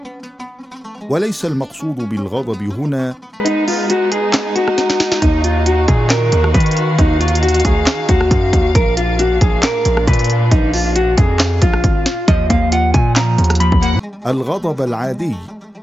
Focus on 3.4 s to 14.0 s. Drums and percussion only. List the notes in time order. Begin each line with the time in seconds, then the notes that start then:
3.46 closed hi-hat
3.68 open hi-hat
3.90 closed hi-hat
4.12 closed hi-hat
4.33 snare, clap, closed hi-hat
4.56 closed hi-hat
4.68 cross-stick
4.78 snare, closed hi-hat
4.90 snare
5.00 snare, closed hi-hat
5.12 snare
5.22 kick, closed hi-hat
5.44 closed hi-hat
5.66 closed hi-hat
5.88 kick, closed hi-hat
6.10 snare, clap, closed hi-hat
6.32 closed hi-hat
6.44 cross-stick
6.54 kick, closed hi-hat
6.60 closed hi-hat
6.66 closed hi-hat
6.71 closed hi-hat
6.77 closed hi-hat
6.98 kick, closed hi-hat
7.21 closed hi-hat, open hi-hat
7.28 closed hi-hat
7.35 closed hi-hat
7.43 closed hi-hat
7.48 closed hi-hat
7.54 closed hi-hat
7.60 closed hi-hat
7.65 kick, closed hi-hat
7.86 snare, clap, closed hi-hat
8.09 kick, closed hi-hat
8.21 cross-stick
8.31 kick, closed hi-hat
8.53 kick, closed hi-hat
8.75 kick, closed hi-hat
8.97 closed hi-hat
9.19 closed hi-hat
9.41 kick, closed hi-hat
9.63 snare, clap, closed hi-hat
9.85 closed hi-hat
9.97 cross-stick
10.07 kick, closed hi-hat
10.13 closed hi-hat
10.19 closed hi-hat
10.24 closed hi-hat
10.30 closed hi-hat
10.51 kick, closed hi-hat
10.73 open hi-hat
10.96 closed hi-hat
11.18 kick, closed hi-hat
11.39 snare, clap, closed hi-hat
11.62 kick, closed hi-hat
11.73 cross-stick
11.84 kick, closed hi-hat
12.06 snare, closed hi-hat
12.28 kick, closed hi-hat
12.50 kick, closed hi-hat
12.72 closed hi-hat
12.94 kick, closed hi-hat
13.16 snare, clap, closed hi-hat
13.38 closed hi-hat
13.44 closed hi-hat
13.50 cross-stick, closed hi-hat
13.55 closed hi-hat
13.60 closed hi-hat
13.72 kick
13.83 closed hi-hat